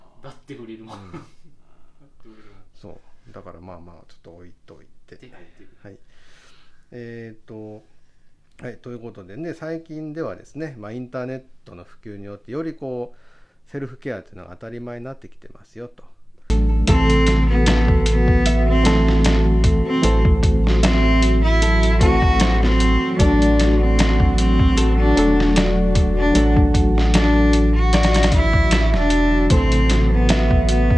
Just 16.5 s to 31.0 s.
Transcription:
16.50 16.84 A1 medium
16.50 16.84 F#3 medium
16.50 16.84 A3 medium
16.50 16.89 A3 medium
16.50 16.84 D4 medium
16.50 16.85 A4 medium
16.50 16.85 A4 loud
16.50 16.90 A4 medium
16.87 19.82 A1 loud
16.87 18.82 C3 medium
16.87 18.81 E3 medium
16.87 29.49 F#3 medium
16.87 18.81 A3 medium
16.87 17.43 C4 loud
16.87 29.50 F#4 medium
16.87 17.64 A4 medium
16.87 18.82 A4 medium
16.87 kick loud
16.87 closed hi-hat medium
17.10 closed hi-hat soft
17.27 snare soft
17.27 closed hi-hat medium
17.49 18.01 B3 medium
17.66 18.42 A4 medium
17.66 snare loud
17.66 closed hi-hat medium
17.88 kick loud
18.06 18.62 B3 medium
18.06 closed hi-hat medium
18.28 kick medium
18.46 19.21 E5 medium
18.46 closed hi-hat medium
18.69 19.20 C4 loud
18.84 19.99 E3 medium
18.84 19.99 A3 medium
18.84 20.00 C4 medium
18.84 20.00 A4 loud
18.84 snare loud
18.84 closed hi-hat medium
19.08 snare soft
19.25 20.00 A4 medium
19.25 snare loud
19.25 closed hi-hat medium
19.64 kick medium
19.64 closed hi-hat medium
19.87 20.21 C4 medium
20.02 22.97 A1 loud
20.02 21.96 E3 medium
20.02 21.96 A3 medium
20.02 21.97 C4 medium
20.02 21.97 A4 medium
20.02 20.79 C5 medium
20.02 closed hi-hat medium
20.25 kick loud
20.43 kick medium
20.43 closed hi-hat medium
20.67 snare soft
20.83 21.38 C4 loud
20.83 21.58 E5 medium
20.83 snare loud
20.83 closed hi-hat medium
21.22 closed hi-hat medium
21.44 21.96 E4 medium
21.62 22.37 A4 medium
21.62 closed hi-hat medium
21.83 closed hi-hat soft
22.00 23.15 E3 medium
22.00 23.15 A3 medium
22.00 23.16 C4 medium
22.00 22.56 F#4 loud
22.00 23.16 A4 loud
22.00 kick medium
22.00 closed hi-hat medium
22.22 kick loud
22.40 23.16 C5 medium
22.40 snare loud
22.40 closed hi-hat medium
22.63 23.15 C4 loud
22.63 snare soft
22.80 closed hi-hat medium
23.19 25.13 A1 loud
23.19 25.12 F#3 medium
23.19 25.12 A3 medium
23.19 23.74 D4 loud
23.19 25.13 D4 medium
23.19 25.13 A4 medium
23.19 23.95 D5 medium
23.19 kick loud
23.19 closed hi-hat medium
23.42 closed hi-hat soft
23.59 snare soft
23.59 closed hi-hat medium
23.80 24.32 C4 medium
23.98 24.74 F#4 medium
23.98 snare loud
23.98 closed hi-hat medium
24.20 kick medium
24.38 24.93 C4 loud
24.38 closed hi-hat medium
24.59 kick medium
24.77 25.52 A4 medium
24.77 closed hi-hat medium
24.99 25.51 D4 loud
25.16 26.32 E1 loud
25.16 26.31 F#3 medium
25.16 26.31 A3 medium
25.16 26.31 D4 medium
25.16 26.32 A4 loud
25.16 closed hi-hat medium
25.40 snare soft
25.56 26.31 D5 medium
25.56 snare loud
25.56 closed hi-hat medium
25.95 kick medium
25.95 closed hi-hat medium
26.18 26.53 D4 medium
26.34 28.95 A1 loud
26.34 28.28 F#3 medium
26.34 28.28 A3 medium
26.34 28.28 D4 medium
26.34 27.11 F#4 medium
26.34 28.29 A4 medium
26.34 closed hi-hat medium
26.57 kick loud
26.74 kick medium
26.74 closed hi-hat medium
26.98 snare soft
27.14 27.69 D4 loud
27.14 27.90 A4 medium
27.14 snare loud
27.14 closed hi-hat medium
27.53 closed hi-hat medium
27.76 28.27 F#4 medium
27.93 28.29 D5 medium
27.93 snare medium
27.93 closed hi-hat medium
28.03 snare medium
28.03 closed hi-hat medium
28.14 snare medium
28.14 closed hi-hat medium
28.23 snare medium
28.23 closed hi-hat medium
28.32 28.88 E4 loud
28.32 kick loud
28.32 closed hi-hat medium
28.53 kick medium
28.71 29.10 E5 medium
28.71 snare loud
28.71 closed hi-hat medium
28.94 29.48 E1 loud
28.94 29.47 D4 loud
28.94 snare soft
29.10 closed hi-hat medium
29.50 30.98 A1 loud
29.50 30.98 C3 medium
29.50 30.98 E3 medium
29.50 30.98 F#3 medium
29.50 30.98 A3 medium
29.50 30.07 C4 loud
29.50 30.98 F#4 medium
29.50 30.98 A4 medium
29.50 30.26 C5 medium
29.50 kick loud
29.50 closed hi-hat medium
29.72 closed hi-hat soft
29.90 snare soft
29.90 closed hi-hat medium
30.14 30.65 B3 medium
30.29 30.98 E5 medium
30.29 snare loud
30.29 closed hi-hat medium
30.51 kick loud
30.69 30.98 B3 medium
30.69 closed hi-hat medium
30.90 kick medium

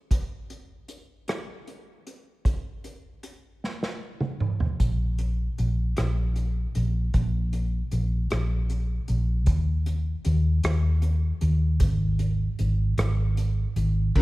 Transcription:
0.11 kick medium
0.11 closed hi-hat medium
0.50 closed hi-hat soft
0.88 closed hi-hat soft
1.28 cross-stick medium
1.28 closed hi-hat medium
1.67 closed hi-hat soft
2.07 closed hi-hat soft
2.45 kick medium
2.45 closed hi-hat medium
2.84 closed hi-hat soft
3.23 closed hi-hat soft
3.64 snare soft
3.83 snare soft
4.20 mid tom soft
4.40 mid tom medium
4.60 floor tom soft
4.80 5.47 A#1 medium
4.80 kick medium
4.80 closed hi-hat medium
5.18 closed hi-hat soft
5.58 5.92 A#1 medium
5.58 closed hi-hat soft
5.97 6.65 A#1 medium
5.97 cross-stick medium
5.97 closed hi-hat medium
6.36 closed hi-hat soft
6.75 7.09 A#1 medium
6.75 closed hi-hat soft
7.14 7.81 A#1 medium
7.14 kick medium
7.14 closed hi-hat medium
7.53 closed hi-hat soft
7.91 8.26 A#1 medium
7.91 closed hi-hat soft
8.30 8.98 A#1 medium
8.30 cross-stick medium
8.30 closed hi-hat medium
8.70 closed hi-hat soft
9.08 9.47 A#1 medium
9.08 closed hi-hat soft
9.46 10.14 D#2 medium
9.46 kick medium
9.46 closed hi-hat medium
9.86 closed hi-hat soft
10.25 10.59 D#2 medium
10.25 closed hi-hat soft
10.63 11.31 D#2 medium
10.63 cross-stick medium
10.63 closed hi-hat medium
11.02 closed hi-hat soft
11.41 11.82 D#2 medium
11.41 closed hi-hat soft
11.80 12.48 G#1 medium
11.80 kick medium
11.80 closed hi-hat medium
12.19 closed hi-hat soft
12.59 12.93 G#1 medium
12.59 closed hi-hat soft
12.98 13.65 G#1 medium
12.98 cross-stick medium
12.98 closed hi-hat medium
13.37 closed hi-hat soft
13.76 14.10 G#1 medium
13.76 closed hi-hat soft
14.15 14.22 C#2 medium
14.15 14.22 C#3 medium
14.15 14.22 C#4 medium
14.15 14.22 F4 medium
14.15 14.22 A#4 medium
14.15 kick medium
14.15 crash medium

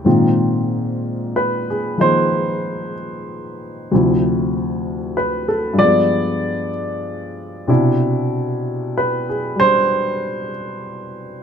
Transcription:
0.05 3.90 G#2 soft
0.05 3.91 A#2 soft
0.05 1.96 D#3 soft
0.05 3.91 C4 soft
0.05 3.91 F4 medium
1.36 1.67 B4 medium
1.70 2.00 G#4 soft
1.98 3.90 D#3 soft
1.98 3.90 F3 soft
1.98 3.90 G#3 soft
1.98 3.91 A#3 soft
1.98 3.91 D#4 soft
1.98 2.92 C5 medium
3.91 5.80 D2 soft
3.91 5.81 C3 soft
3.91 5.76 F3 soft
3.91 5.82 E4 soft
5.17 5.48 B4 medium
5.48 5.79 A4 medium
5.73 7.66 G2 soft
5.78 7.68 F3 soft
5.78 7.70 G#3 soft
5.78 6.69 D5 medium
5.84 7.71 B3 medium
7.67 11.42 B2 soft
7.67 11.42 C3 soft
7.67 9.59 D4 soft
7.67 11.42 E4 medium
8.98 9.28 B4 medium
9.29 9.59 G#4 soft
9.56 11.42 G3 soft
9.56 10.50 C5 medium
9.60 11.42 D4 soft

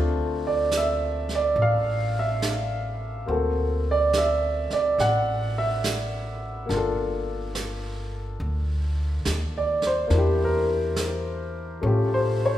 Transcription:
0.00 1.53 D2 medium
0.00 3.29 A3 medium
0.00 3.26 C4 medium
0.00 3.29 D4 medium
0.00 3.30 F4 medium
0.47 0.71 D5 medium
0.71 snare soft
0.71 hi-hat pedal soft
0.77 1.32 E5 medium
1.29 snare soft
1.35 1.59 D5 medium
1.56 3.24 A1 medium
1.56 brush sweep soft
1.62 2.17 F5 medium
2.19 2.99 E5 medium
2.42 snare soft
2.42 hi-hat pedal soft
3.26 4.69 D2 medium
3.26 6.64 A#3 medium
3.26 6.69 C4 soft
3.26 6.70 F#4 medium
3.26 brush sweep soft
3.31 6.71 A4 medium
3.91 4.15 D5 medium
4.13 snare medium
4.13 hi-hat pedal soft
4.18 4.73 E5 medium
4.70 4.99 D5 medium
4.70 muted upright bass stroke soft
4.70 snare soft
4.98 6.65 A1 medium
4.98 5.57 F#5 loud
4.98 brush sweep soft
4.98 snare soft
5.58 6.39 E5 medium
5.84 snare medium
5.84 hi-hat pedal medium
6.66 8.36 G1 medium
6.66 10.05 A#3 medium
6.66 10.09 D4 soft
6.70 10.12 F4 soft
6.70 brush sweep soft
6.70 snare soft
6.77 10.14 A4 medium
7.55 snare soft
7.55 hi-hat pedal medium
8.40 9.21 D2 medium
8.40 brush sweep soft
9.25 10.07 D#2 medium
9.25 snare soft
9.25 hi-hat pedal medium
9.58 9.83 D5 medium
9.82 snare soft
9.87 10.38 C5 medium
10.07 11.79 E2 medium
10.07 11.81 A#3 medium
10.07 11.83 D4 soft
10.07 brush sweep soft
10.07 snare soft
10.14 11.85 E4 medium
10.14 11.85 G4 medium
10.44 11.24 A#4 medium
10.96 snare medium
10.96 hi-hat pedal medium
11.81 12.58 A1 medium
11.81 12.58 A3 medium
11.81 12.58 C#4 soft
11.81 12.58 F4 soft
11.81 brush sweep soft
11.86 12.58 G4 medium
12.14 12.41 C5 medium
12.46 12.58 C#5 medium

